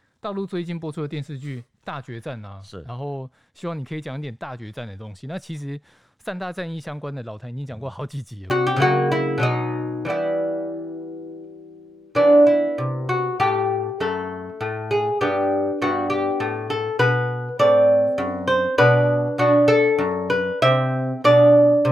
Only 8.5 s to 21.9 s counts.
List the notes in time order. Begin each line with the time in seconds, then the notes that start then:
Already playing: C3 G3 C4
8.51 F#4
8.67 G4
8.76 C#3 F#3 A#3
8.82 F#4
9.12 E4
9.38 B2 F#3 B3
9.43 D#4
10.05 E3 G3 B3
10.10 E4
12.15 E3 B3 D4
12.47 E4
12.78 C3
13.09 F#4
13.40 A2 G4
14.00 F#2 A3 A4
14.61 A2
14.91 G#4
15.21 G2 B3 G4
15.82 G2 B3 F#4
16.10 G4
16.40 A2
16.70 A4
16.99 B2 B4
17.59 A2 C4 D5
18.18 F#2
18.47 C5
18.78 B2 D4 B4
19.38 B2 D4 F#4
19.68 A4
19.98 F#2
20.30 B4
20.62 C3 C4 E5
21.24 B2 D4 D5
21.85 C3